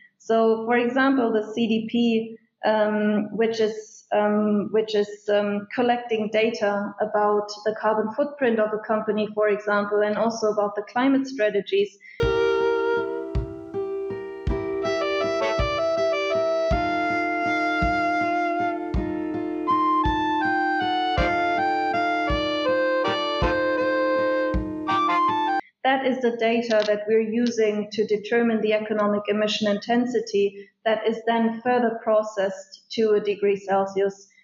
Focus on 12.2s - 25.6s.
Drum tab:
BD |o--o--o--o--|o--o--o--o--|o--o--o--o--|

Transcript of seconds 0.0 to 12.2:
So, for example, the CDP, um, which is um, which is um, collecting data about the carbon footprint of a company, for example, and also about the climate strategies,